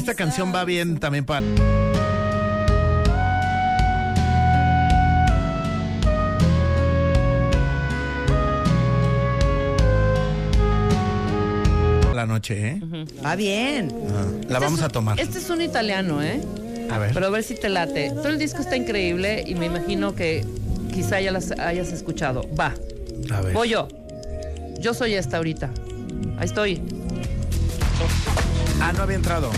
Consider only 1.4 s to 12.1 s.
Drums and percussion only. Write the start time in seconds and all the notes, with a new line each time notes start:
1.57 kick, ride
1.94 snare, ride
2.32 ride
2.68 kick, ride
3.05 kick, ride
3.42 ride
3.79 kick, ride
4.16 snare, ride
4.54 ride
4.90 kick, ride
5.27 kick, ride
5.64 ride
6.03 kick, ride
6.40 snare, ride
6.78 ride
7.15 kick, ride
7.53 kick, ride
7.90 ride
8.28 kick, ride
8.65 snare, ride
9.04 ride
9.41 kick, ride
9.79 kick, ride
10.16 ride
10.53 kick, ride
10.91 snare, ride
11.28 ride
11.65 kick, ride
12.02 kick, ride